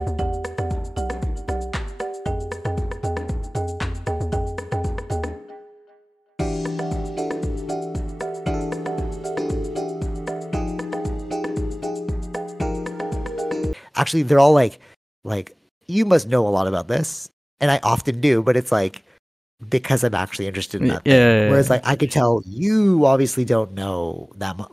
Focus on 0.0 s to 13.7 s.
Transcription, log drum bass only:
0.07 0.17 D2 loud
0.19 0.53 E2 loud
0.59 0.92 E2 loud
0.97 1.42 B1 loud
1.48 1.71 B1 loud
2.26 2.60 F2 loud
2.65 2.99 F2 loud
3.03 3.49 E2 loud
3.55 3.78 F2 loud
3.81 4.04 F2 medium
4.07 4.19 D#2 medium
4.20 4.31 D#2 medium
4.33 4.67 F2 loud
4.72 5.06 F2 loud
5.11 5.33 D#2 loud

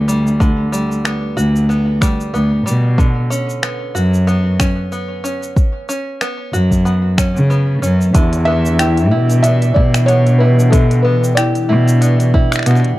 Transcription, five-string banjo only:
0.00 0.39 D3 medium
0.00 1.04 B3 medium
0.00 1.36 F#4 medium
0.08 0.71 G3 medium
0.40 2.97 D3 medium
0.72 2.00 G3 medium
1.05 1.69 B3 medium
1.37 3.06 F#4 medium
1.69 2.33 B3 medium
2.01 2.65 G3 medium
2.34 3.33 B3 medium
2.66 3.06 G3 medium
2.98 5.56 D3 medium
3.30 4.58 C#4 medium
3.63 4.27 B3 medium
3.95 6.52 F#4 medium
4.27 4.92 B3 medium
4.60 5.23 C#4 medium
4.92 6.21 B3 medium
5.24 5.88 C#4 medium
5.89 7.16 C#4 medium
6.21 6.85 B3 medium
6.53 8.22 F#4 medium
6.85 7.50 B3 medium
7.18 7.81 C#4 medium
7.50 8.47 B3 medium
7.82 8.22 C#4 medium
8.15 10.71 D3 medium
8.47 9.42 B3 medium
8.79 11.36 G4 medium
9.11 9.74 E4 medium
9.44 10.07 B3 medium
9.76 10.39 E4 medium
10.08 11.03 B3 medium
10.40 11.68 E4 medium
10.72 12.98 D3 medium
11.05 12.00 B3 medium
11.37 12.98 G4 medium
11.69 12.33 E4 medium
12.01 12.65 B3 medium
12.34 12.98 E4 medium
12.66 12.98 B3 medium

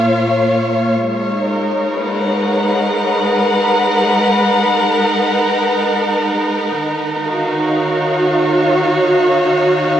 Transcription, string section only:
0.00 1.03 A#2 medium
0.00 1.03 A#3 medium
0.00 1.04 F4 medium
0.00 3.32 C#5 medium
0.00 1.04 F5 medium
1.01 6.74 G#3 medium
1.32 10.00 D#4 medium
1.39 9.04 A#4 medium
1.90 6.77 B4 medium
2.05 6.76 F#5 medium
6.76 10.00 D#3 medium
7.25 10.00 F#4 medium
7.25 10.00 F5 medium
7.48 10.00 C#5 medium

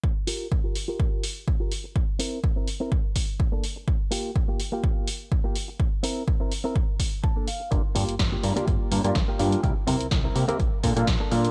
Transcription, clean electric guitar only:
0.27 0.46 F4 medium
0.27 0.46 G4 medium
0.27 0.46 A#4 loud
0.64 0.75 F4 medium
0.64 0.76 G4 medium
0.64 0.76 A#4 medium
0.88 1.23 F4 loud
0.88 1.24 G4 medium
0.88 1.24 A#4 loud
1.60 1.71 F4 medium
1.60 1.72 G4 medium
1.60 1.72 A#4 medium
1.84 muted clean electric guitar stroke soft
2.19 2.38 C4 loud
2.19 2.38 E4 medium
2.19 2.38 A#4 loud
2.56 2.67 C4 medium
2.56 2.68 E4 medium
2.56 2.68 A#4 medium
2.80 2.91 C4 loud
2.80 2.92 E4 loud
2.80 2.92 A#4 loud
3.52 3.63 A#3 medium
3.52 3.64 D4 medium
3.52 3.64 A4 medium
3.76 muted clean electric guitar stroke soft
4.11 4.30 A#3 loud
4.11 4.30 F4 medium
4.11 4.30 G4 loud
4.48 4.59 A#3 medium
4.48 4.60 F4 medium
4.48 4.60 G4 medium
4.72 5.07 A#3 loud
4.72 5.08 F4 loud
4.72 5.08 G4 loud
5.44 5.55 A#3 medium
5.44 5.56 F4 medium
5.44 5.56 G4 medium
5.68 muted clean electric guitar stroke soft
6.03 6.22 C4 loud
6.03 6.22 E4 medium
6.03 6.22 A#4 loud
6.40 6.51 C4 medium
6.40 6.52 E4 medium
6.40 6.52 A#4 medium
6.64 6.75 C4 loud
6.64 6.76 E4 medium
6.64 6.76 A#4 loud
7.24 7.46 A5 medium
7.36 7.47 A#3 medium
7.36 7.48 D4 medium
7.36 7.48 A4 medium
7.48 7.70 F5 medium
7.60 muted clean electric guitar stroke soft
7.95 8.14 A#3 loud
7.95 8.14 F4 medium
7.95 8.14 G4 loud
8.32 8.43 A#3 medium
8.32 8.44 F4 medium
8.32 8.44 G4 medium
8.56 8.91 A#3 loud
8.56 8.92 F4 loud
8.56 8.92 G4 loud
9.28 9.39 A#3 medium
9.28 9.40 F4 medium
9.28 9.40 G4 medium
9.52 muted clean electric guitar stroke soft
9.87 10.06 C4 loud
9.87 10.06 E4 medium
9.87 10.06 A#4 loud
10.24 10.35 C4 medium
10.24 10.36 E4 medium
10.24 10.36 A#4 medium
10.48 10.59 C4 loud
10.48 10.60 E4 loud
10.48 10.60 A#4 loud
11.20 11.31 A#3 medium
11.20 11.32 D4 medium
11.20 11.32 A4 medium
11.44 muted clean electric guitar stroke soft

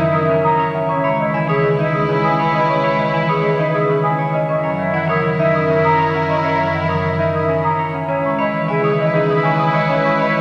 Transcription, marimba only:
0.14 0.34 C#4 medium
0.29 0.49 D#3 medium
0.89 1.09 C#4 medium
1.05 1.24 G#3 medium
1.19 1.39 D#3 medium
1.34 1.54 E3 medium
1.49 1.69 C#3 medium
1.64 1.84 D#3 medium
1.94 2.14 C#4 medium
2.09 2.29 D#3 medium
2.68 2.89 C#4 medium
2.83 3.04 G#3 medium
2.99 3.19 D#3 medium
3.13 3.34 E3 medium
3.29 3.49 C#3 medium
3.44 3.64 D#3 medium
3.74 3.94 C#4 medium
3.90 4.09 D#3 medium
4.49 4.69 C#4 medium
4.64 4.84 F#3 medium
4.79 4.99 D#3 medium
4.94 5.14 E3 medium
5.09 5.29 C#3 medium
5.24 5.44 D#3 medium
5.54 5.74 C#4 medium
5.69 5.89 D#3 medium
6.29 6.49 C#4 medium
6.45 6.64 F#3 medium
6.60 6.79 D#3 medium
6.74 6.94 E3 medium
6.89 7.09 C#3 medium
7.04 7.24 D#3 medium
7.34 7.54 C#4 medium
7.49 7.69 D#3 medium
8.09 8.29 C#4 medium
8.24 8.44 G#3 medium
8.39 8.59 D#3 medium
8.54 8.74 E3 medium
8.69 8.89 C#3 medium
8.84 9.04 D#3 medium
8.99 9.19 E3 medium
9.14 9.34 C#4 medium
9.29 9.49 D#3 medium
9.59 9.79 E3 medium
9.89 10.09 C#4 loud
10.04 10.24 G#3 medium
10.20 10.39 D#3 medium
10.34 10.41 E3 loud

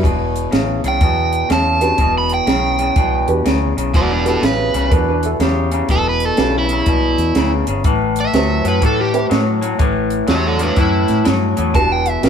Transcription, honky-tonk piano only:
1.80 1.97 D4 medium
1.80 1.96 F#4 medium
1.80 1.97 G4 medium
1.80 1.97 B4 medium
3.28 3.43 D4 medium
3.28 3.44 F#4 medium
3.28 3.44 G4 medium
3.28 3.44 B4 medium
4.25 4.88 D4 medium
4.25 4.88 F#4 medium
4.25 4.88 G4 medium
4.25 4.88 B4 medium
6.38 6.66 D4 medium
6.38 6.67 F#4 soft
6.38 6.67 G4 medium
6.38 6.67 B4 medium
8.34 8.62 C4 medium
8.34 8.62 E4 soft
8.34 8.62 G4 medium
8.34 8.62 B4 medium
9.13 9.29 C4 medium
9.13 9.29 E4 medium
9.13 9.29 G4 medium
9.13 9.30 B4 medium
11.75 12.03 D4 medium
11.75 12.03 F#4 medium
11.75 12.03 G4 medium
11.75 12.03 B4 medium
12.22 12.29 D4 medium
12.22 12.29 F#4 medium
12.22 12.29 G4 medium
12.22 12.29 B4 medium

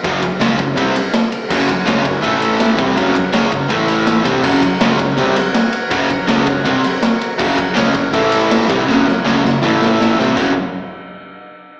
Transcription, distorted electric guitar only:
0.03 0.21 F#2 loud
0.03 0.22 C#3 medium
0.03 0.22 F#3 loud
0.23 muted distorted electric guitar stroke medium
0.39 0.57 C#3 loud
0.39 0.58 G#3 medium
0.39 0.58 C#4 medium
0.58 0.73 F#2 medium
0.58 0.73 C#3 medium
0.76 0.94 C3 loud
0.76 0.94 G3 loud
0.76 0.94 C4 loud
1.50 1.67 F#2 loud
1.50 1.68 C#3 loud
1.50 1.68 F#3 loud
1.68 muted distorted electric guitar stroke medium
1.85 2.02 C#3 medium
1.85 2.04 G#3 loud
1.85 2.04 C#4 loud
2.04 2.19 F#2 medium
2.04 2.19 C#3 medium
2.21 2.76 A2 medium
2.21 2.77 E3 loud
2.21 2.77 A3 loud
2.78 2.96 C3 medium
2.78 2.96 G3 loud
2.78 2.97 C4 loud
2.96 3.14 F#2 loud
2.96 3.15 C#3 medium
2.96 3.15 F#3 loud
3.15 muted distorted electric guitar stroke medium
3.33 3.50 C#3 loud
3.33 3.51 G#3 loud
3.33 3.51 C#4 loud
3.51 3.66 F#2 medium
3.51 3.66 C#3 medium
3.68 4.24 A2 medium
3.68 4.24 E3 medium
3.68 4.24 A3 loud
4.24 4.42 C3 loud
4.24 4.43 G3 loud
4.24 4.43 C4 loud
4.43 4.60 F#2 medium
4.43 4.61 C#3 loud
4.43 4.61 F#3 loud
4.62 muted distorted electric guitar stroke medium
4.80 4.97 C#3 medium
4.80 4.98 G#3 medium
4.80 4.99 C#4 loud
4.98 5.13 F#2 medium
4.98 5.13 C#3 medium
5.17 5.35 C3 medium
5.17 5.35 G3 medium
5.17 5.36 C4 loud
5.90 6.09 F#2 medium
5.90 6.09 C#3 loud
5.90 6.09 F#3 loud
6.10 muted distorted electric guitar stroke medium
6.27 6.45 C#3 medium
6.27 6.46 G#3 loud
6.27 6.46 C#4 loud
6.46 6.61 F#2 medium
6.46 6.61 C#3 medium
6.65 6.83 C3 loud
6.65 6.83 G3 medium
6.65 6.83 C4 loud
7.38 7.55 F#2 loud
7.38 7.57 C#3 loud
7.38 7.57 F#3 loud
7.56 muted distorted electric guitar stroke medium
7.73 7.93 C#3 loud
7.73 7.93 G#3 loud
7.73 7.93 C#4 loud
7.94 8.09 F#2 medium
7.94 8.09 C#3 medium
8.13 8.68 A2 loud
8.13 8.68 E3 medium
8.13 8.68 A3 loud
8.69 8.87 C3 loud
8.69 8.87 G3 loud
8.69 8.87 C4 loud
8.86 9.05 F#2 medium
8.86 9.05 C#3 medium
8.86 9.05 F#3 loud
9.07 muted distorted electric guitar stroke medium
9.24 9.42 C#3 loud
9.24 9.43 G#3 loud
9.24 9.43 C#4 loud
9.44 9.58 F#2 medium
9.44 9.58 C#3 medium
9.62 10.16 A2 loud
9.62 10.17 E3 medium
9.62 10.17 A3 medium
10.18 10.35 C3 medium
10.18 10.36 G3 loud
10.18 10.36 C4 medium
10.36 10.50 F#2 loud
10.36 10.51 C#3 loud
10.36 10.51 F#3 loud

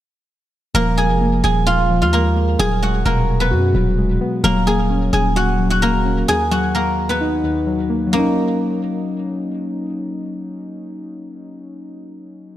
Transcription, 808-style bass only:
0.75 1.11 D#1 loud
1.09 1.42 F1 loud
1.44 2.03 D#1 loud
2.02 2.56 D#2 medium
2.59 3.04 D#1 loud
3.05 3.53 D#1 loud
3.52 3.73 F#2 loud
3.75 4.19 D#1 loud
4.44 5.10 D#1 loud
5.13 6.24 D#1 loud

